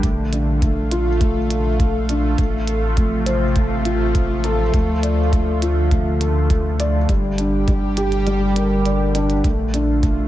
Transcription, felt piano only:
0.03 A3
0.33 D4
0.62 A3
0.92 F4
1.21 A3
1.50 A4
1.79 A3
2.09 D4
2.39 A3
2.68 A4
2.97 A3
3.26 C5
3.56 A3
3.85 F4
4.15 A3
4.44 A4
4.74 A3
5.03 D5
5.32 A3
5.62 F4
5.91 A3
6.21 A4
6.50 A3
6.80 D5
7.09 G3
7.39 D4
7.68 G3
7.97 G4
8.27 G3
8.56 A#4
8.86 D5
9.15 D4
9.44 A3
9.74 D4
10.03 A3

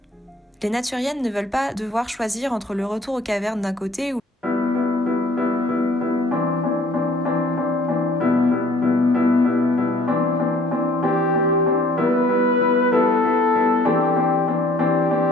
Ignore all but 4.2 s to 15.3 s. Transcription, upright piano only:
4.43 G3 B3 E4
4.75 G3 B3 E4
5.05 G3 B3 E4
5.37 G3 B3 E4
5.69 G3 B3 E4
6.00 G3 B3 E4
6.31 E3 C4 D4
6.64 E3 C4 D4
6.94 E3 C4 D4
7.25 E3 C4 D4
7.57 E3 C4 D4
7.88 E3 C4 D4
8.20 B2 G3 B3 E4
8.51 B2 G3 B3 E4
8.82 B2 G3 B3 E4
9.14 B2 G3 B3 E4
9.44 B2 G3 B3 E4
9.78 B2 G3 B3 E4
10.08 E3 C4 D4
10.39 E3 C4 D4
10.71 E3 C4 D4
11.03 E3 C4 D4
11.34 E3 C4 D4
11.66 E3 C4 D4
11.97 G3 B3 E4
12.29 G3 B3 E4
12.60 G3 B3 E4
12.92 G3 B3 E4
13.25 B3 E4
13.55 G3 B3 E4
13.85 E3 C4 D4
14.16 E3 C4 D4
14.47 E3 C4 D4
14.79 E3 C4 D4
15.11 E3 C4 D4

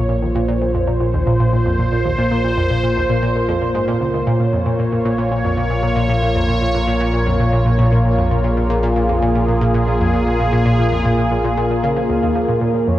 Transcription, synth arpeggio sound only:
0.09 A#2
0.22 D#2
0.35 A#2
0.48 A#2
0.62 A#2
0.75 F2
0.88 A#2
1.01 A#2
1.14 D#2
1.27 A#2
1.40 A#2
1.53 A#2
1.66 F2
1.79 A#2
1.92 A#2
2.05 D#2
2.18 A#2
2.31 A#2
2.44 A#2
2.57 F2
2.70 A#2
2.83 A#2
2.97 D#2
3.09 A#2
3.23 A#2
3.35 A#2
3.49 F2
3.61 A#2
3.75 G#2
3.88 A#2
4.01 C#2
4.14 C#2
4.27 A#2
4.40 A#2
4.53 F2
4.66 A#2
4.79 A#2
4.92 A#2
5.05 A#2
5.18 A#2
5.31 A#2
5.44 F2
5.57 A#2
5.70 A#2
5.83 A#2
5.96 A#2
6.09 A#2
6.22 A#2
6.35 F2
6.48 A#2
6.61 A#2
6.74 A#2
6.87 A#2
7.00 A#2
7.14 A#2
7.26 F2
7.40 A#2
7.53 A#2
7.66 A#2
7.79 A#2
7.92 A#2
8.05 A#2
8.18 F2
8.31 A#2
8.44 A#2
8.57 A#2
8.70 A#2
8.83 A#2
8.96 A#2
9.09 F2
9.22 A#2
9.35 A#2
9.48 A#2
9.62 A#2
9.74 A#2
9.88 A#2
10.01 F2
10.13 A#2
10.27 A#2
10.40 A#2
10.53 A#2
10.66 A#2
10.79 A#2
10.92 F2
11.05 A#2
11.18 A#2
11.31 A#2
11.44 A#2
11.57 A#2
11.70 A#2
11.83 C#3
11.96 F3
12.10 C#2
12.22 D#2
12.35 F3
12.49 A#2
12.62 A#2
12.74 A#2
12.88 F2

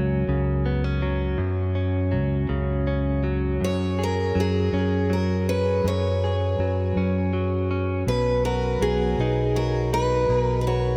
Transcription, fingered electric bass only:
Already playing: C#2
0.27 C#2
1.38 F#2
2.12 C#2
2.49 C#2
3.61 F#2
4.35 F#2
4.72 F#2
5.84 F#2
6.58 F#2
6.96 F#2
8.06 B1
8.80 B1
9.18 B1
10.29 B1

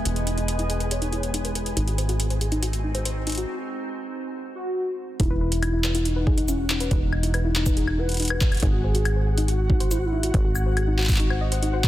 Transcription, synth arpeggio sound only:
0.05 B4
0.27 D#4
0.38 E4
0.48 B4
0.59 E4
0.80 B4
0.91 G#4
1.02 D#4
1.13 E4
1.34 D#4
1.45 B4
1.55 B4
1.77 D#4
1.88 F#4
1.98 C5
2.09 F#4
2.30 C5
2.41 G#4
2.52 D#4
2.63 F#4
2.84 D#4
2.95 C5
3.05 C5
3.27 D#4
3.38 F#4
5.20 D#4
5.30 B4
5.41 B4
5.63 D#4
5.73 E4
5.84 B4
5.95 E4
6.16 B4
6.27 G#4
6.38 D#4
6.48 E4
6.70 D#4
6.80 B4
6.91 B4
7.13 D#4
7.23 E4
7.34 B4
7.45 E4
7.66 B4
7.77 G#4
7.88 D#4
7.98 E4
8.20 D#4
8.30 B4
8.41 B4
8.63 D#4
8.73 F#4
8.84 C5
8.95 F#4
9.16 C5
9.27 G#4
9.38 D#4
9.48 F#4
9.70 D#4
9.80 C5
9.91 C5
10.13 D#4
10.23 F#4
10.34 C5
10.45 F#4
10.66 C5
10.77 G#4
10.88 D#4
10.98 F#4
11.20 D#4
11.30 C5
11.41 D#5
11.52 C5
11.63 D#4
11.73 C5
11.84 C5

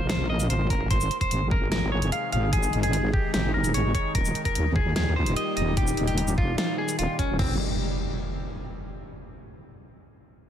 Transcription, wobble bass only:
Already playing: A#1
0.20 A#1
0.50 G#1
0.91 G#1
1.31 G#1
1.72 G#1
2.32 G#1
2.73 G#1
3.34 G#1
3.74 G#1
4.15 D#1
4.55 D#2
4.96 D#2
5.57 D#1
5.97 D#1
6.38 F1
6.99 D#1
7.29 D#1
7.39 F1

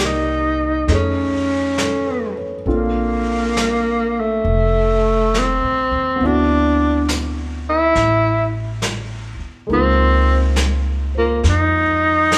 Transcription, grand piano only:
Already playing: A#3 D#4 G4 D5
0.87 A3 C#4 D#4
0.92 G#4
1.79 A4
2.07 B4
2.37 C#5
2.67 C4 D4 F4 A4
6.16 B3 C4
6.23 E4 F#4
9.67 G#3 A#3 D#4
9.73 F4
11.15 F4 C5

